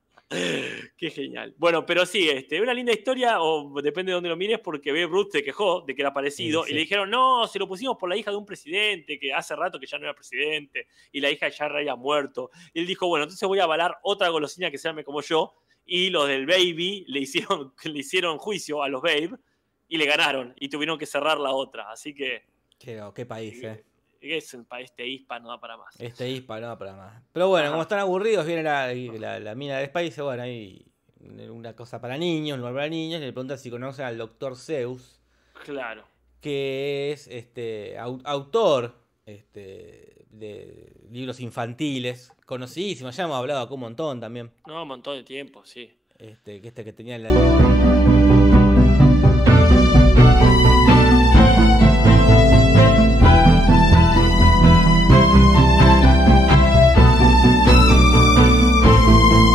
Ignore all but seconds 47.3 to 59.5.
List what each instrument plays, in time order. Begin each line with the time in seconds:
Already playing: sub bass B1, trombone section F#3 D4, viola section F#4, violin section D5
47.36 double bass section B1, cello section B2, analog synth bass B2, viola section B3, french horn section E4, synth arpeggio sound B4
47.59 double bass section B1, cello section B2, analog synth bass B2, synth arpeggio sound G3, trombone section G3, viola section B3 G4, french horn section D4, violin section B4, taiko
47.82 double bass section B1, cello section B2, viola section B3, analog synth bass B3, synth arpeggio sound D4
48.06 double bass section B1, cello section B2, analog synth bass B2, synth arpeggio sound B3, viola section B3, violin section B4
48.29 double bass section B1, cello section B2, analog synth bass B2, viola section B3, synth arpeggio sound G4
48.53 double bass section B1, cello section B2, analog synth bass B2, synth arpeggio sound G3, viola section B3, taiko
48.76 double bass section B1, cello section B2, analog synth bass B2, viola section B3, synth arpeggio sound B3, violin section E5, taiko mid
49.00 double bass section B1, cello section B2, viola section B3, analog synth bass B3, synth arpeggio sound D4, violin section D5, taiko mid
49.23 double bass section B1, cello section B2, analog synth bass B2, viola section B3, synth arpeggio sound G4, taiko low
49.47 sub bass B1, double bass section B1, cello section B2, trombone section B2 A3, analog synth bass B2, synth arpeggio sound B3, french horn section B3 F#4, viola section D4 A4, violin section D5, taiko, sub drop
49.71 double bass section B1, cello section B2, analog synth bass B3, viola section C4 G4, synth arpeggio sound F#4
49.94 double bass section B1, cello section B2, analog synth bass B3, viola section D4 A4, synth arpeggio sound F#4, taiko mid
50.17 double bass section B1, cello section B2, analog synth bass B2, synth arpeggio sound B3, viola section D4 A4, violin section F#5
50.41 double bass section B1, cello section B2, analog synth bass B2, viola section C4 G4, synth arpeggio sound A4, violin section B5
50.65 double bass section B1, cello section B2, analog synth bass B2, viola section D4 A4, synth arpeggio sound A4
50.88 double bass section B1, cello section B2, analog synth bass B2, synth arpeggio sound B3, viola section D4 A4, violin section A5
51.12 analog synth bass B3
51.34 double bass section A1, sub bass A1, analog synth bass A2, cello section A2, trombone section C3, synth arpeggio sound A3, viola section C4 C5, french horn section E4, violin section F#5, taiko
51.57 double bass section A1, cello section A2, analog synth bass A3, viola section B3 A4, synth arpeggio sound E4
51.81 double bass section A1, cello section A2, analog synth bass A3, viola section C4 C5, synth arpeggio sound E4, violin section E5, taiko mid
52.04 double bass section A1, analog synth bass A2, cello section A2, synth arpeggio sound A3, viola section C4 C5
52.28 double bass section A1, analog synth bass A2, cello section A2, viola section B3 A4, synth arpeggio sound A4
52.52 double bass section A1, analog synth bass A2, cello section A2, viola section C4 C5, synth arpeggio sound A4
52.75 double bass section A1, analog synth bass A2, cello section A2, synth arpeggio sound A3, viola section C4 C5
52.98 analog synth bass A3
53.21 double bass section E1, sub bass E1, cello section E2, analog synth bass E2, synth arpeggio sound E3, trombone section E3 G3, french horn section B3, viola section E4 B4, violin section G5, taiko
53.45 double bass section E1, cello section E2, analog synth bass E3, synth arpeggio sound B3, viola section D4 A4
53.68 double bass section E1, cello section E2, analog synth bass E3, synth arpeggio sound B3, viola section E4 B4, violin section A5
53.92 double bass section E1, analog synth bass E2, cello section E2, synth arpeggio sound E3, viola section E4 B4
54.15 double bass section E1, analog synth bass E2, cello section E2, viola section D4 A4, synth arpeggio sound E4, violin section B5
54.39 double bass section E1, analog synth bass E2, cello section E2, synth arpeggio sound E4, viola section E4 B4
54.63 double bass section E1, analog synth bass E2, cello section E2, synth arpeggio sound E3, viola section E4 B4, violin section B5
54.86 analog synth bass E3
55.09 analog synth bass C2, double bass section C2, sub bass C2, synth arpeggio sound C3, cello section C3, french horn section C4 E4, viola section E4 C5, violin section C6, taiko
55.33 double bass section C2, analog synth bass C3, cello section C3, synth arpeggio sound G3, viola section D4 B4
55.56 double bass section C2, analog synth bass C3, cello section C3, synth arpeggio sound G3, viola section E4 C5, violin section A5
55.79 double bass section C2, analog synth bass C2, synth arpeggio sound C3, cello section C3, viola section E4 C5
56.03 double bass section C2, analog synth bass C2, cello section C3, synth arpeggio sound C4, viola section D4 B4, violin section G5
56.26 analog synth bass C2, double bass section C2, cello section C3, synth arpeggio sound C4, viola section E4 C5, taiko high
56.50 analog synth bass C2, double bass section C2, synth arpeggio sound C3, cello section C3, viola section E4 C5, violin section E5, taiko mid
56.74 analog synth bass C3, taiko low
56.96 sub bass B1, double bass section B1, cello section B2, analog synth bass B2, trombone section F#3 A3, viola section B3 A4, synth arpeggio sound B3, french horn section B3 D4, violin section A5, taiko
57.20 double bass section B1, cello section B2, viola section A3 G4, analog synth bass B3, synth arpeggio sound F#4
57.43 double bass section B1, cello section B2, viola section B3 A4, analog synth bass B3, synth arpeggio sound F#4
57.66 double bass section B1, cello section B2, analog synth bass B2, synth arpeggio sound B3, viola section B3 A4, violin section E6
57.89 double bass section B1, cello section B2, analog synth bass B2, viola section A3 G4, synth arpeggio sound A4, violin section D6
58.13 double bass section B1, cello section B2, analog synth bass B2, viola section B3 A4, synth arpeggio sound A4
58.37 double bass section B1, cello section B2, analog synth bass B2, viola section B3 A4, synth arpeggio sound B3
58.62 analog synth bass B3
58.84 double bass section A1, sub bass A1, cello section A2, analog synth bass A2, trombone section E3, synth arpeggio sound A3, viola section C4 A4, french horn section E4, violin section C6, taiko
59.07 double bass section A1, cello section A2, viola section A3 G4, analog synth bass A3, synth arpeggio sound E4
59.31 double bass section A1, cello section A2, analog synth bass A3, viola section C4 A4, synth arpeggio sound E4